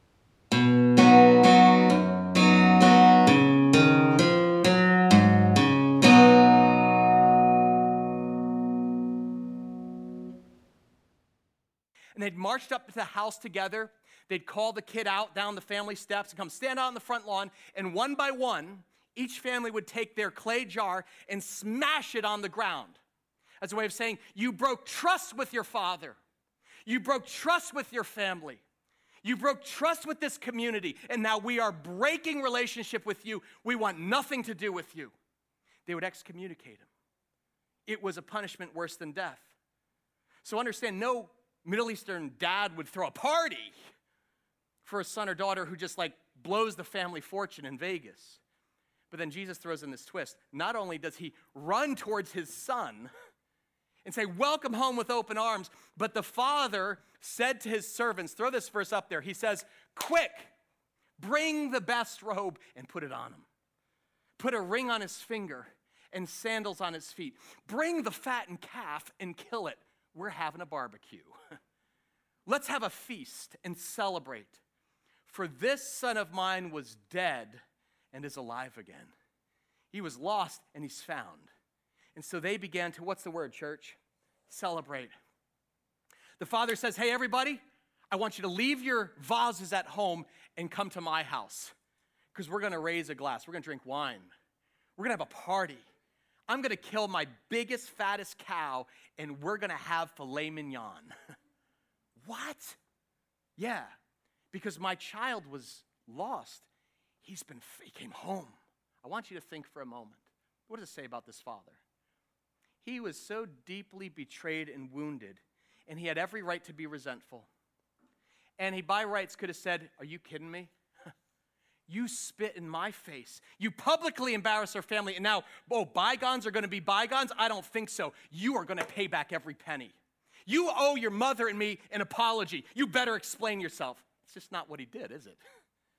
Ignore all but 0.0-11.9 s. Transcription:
0.52 1.40 B2 medium
0.97 1.41 F#3 medium
0.97 1.42 B3 medium
0.97 1.42 D#4 medium
0.97 1.42 F#4 medium
1.43 1.88 F#3 medium
1.43 1.88 B3 medium
1.43 1.88 D#4 medium
1.43 1.88 F#4 medium
1.90 2.78 F#2 medium
2.35 2.79 F#3 medium
2.35 2.80 B3 medium
2.35 2.80 D#4 medium
2.35 2.80 F#4 medium
2.81 3.25 F#3 medium
2.81 3.26 B3 medium
2.81 3.26 D#4 medium
2.81 3.26 F#4 medium
3.27 4.16 C#3 medium
3.73 4.17 D#3 medium
4.19 4.63 F3 medium
4.64 5.53 F#3 medium
5.11 5.55 G#2 medium
5.56 6.01 C#3 medium
6.02 10.29 B2 medium
6.02 10.29 F#3 medium
6.02 10.30 B3 medium
6.02 10.30 D#4 medium
6.02 10.30 F#4 medium

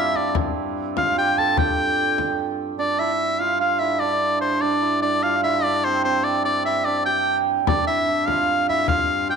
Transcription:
0.00 2.79 G2 medium
0.00 1.44 A#3 medium
0.00 3.44 C4 medium
0.00 0.14 D4 medium
0.00 1.03 E4 medium
0.00 1.17 G4 medium
0.00 0.18 E5 medium
0.14 2.78 D4 medium
0.14 0.36 D5 medium
0.14 frame drum soft
0.35 frame drum medium
0.97 3.06 F4 medium
0.97 1.16 F5 medium
0.97 frame drum medium
1.17 1.58 G4 medium
1.17 1.40 G5 loud
1.38 4.31 A4 medium
1.38 1.58 A5 medium
1.38 frame drum soft
1.57 4.72 G4 medium
1.57 2.56 G5 loud
1.57 frame drum medium
1.79 frame drum soft
2.18 frame drum medium
2.79 7.66 G2 medium
2.79 4.01 D4 medium
2.79 3.01 D5 medium
2.99 3.46 E4 medium
2.99 3.41 E5 medium
3.40 3.60 F4 medium
3.40 3.60 F5 medium
3.60 3.87 F4 medium
3.60 3.81 F5 medium
3.79 4.81 E4 medium
3.79 4.01 E5 medium
4.00 4.62 D4 medium
4.00 4.41 D5 medium
4.41 4.63 C5 medium
4.61 5.02 D4 medium
4.61 5.01 D5 medium
4.82 5.29 E4 medium
5.02 5.65 D4 medium
5.02 5.24 D5 medium
5.23 5.50 F4 medium
5.23 5.43 F5 medium
5.43 6.66 E4 medium
5.43 5.65 E5 medium
5.63 6.45 D4 medium
5.63 5.86 D5 medium
5.84 6.05 C4 medium
5.84 6.04 C5 medium
6.04 9.36 C4 medium
6.04 6.26 C5 medium
6.24 6.45 D5 medium
6.45 6.86 D4 medium
6.45 6.64 D5 medium
6.65 7.88 E4 medium
6.65 6.86 E5 medium
6.85 7.67 D4 medium
6.85 7.05 D5 medium
7.06 9.29 G4 medium
7.06 7.38 G5 loud
7.67 9.36 G2 medium
7.67 9.36 D4 medium
7.67 7.86 D5 medium
7.67 frame drum medium
7.87 8.07 E4 medium
7.87 8.29 E5 medium
8.08 8.36 E4 medium
8.27 8.75 F4 medium
8.27 8.68 F5 medium
8.27 frame drum medium
8.68 8.95 E4 medium
8.68 8.87 E5 medium
8.68 frame drum soft
8.88 9.36 F4 medium
8.88 9.26 F5 loud
8.88 frame drum medium
9.29 9.36 G4 medium
9.29 9.36 G5 medium

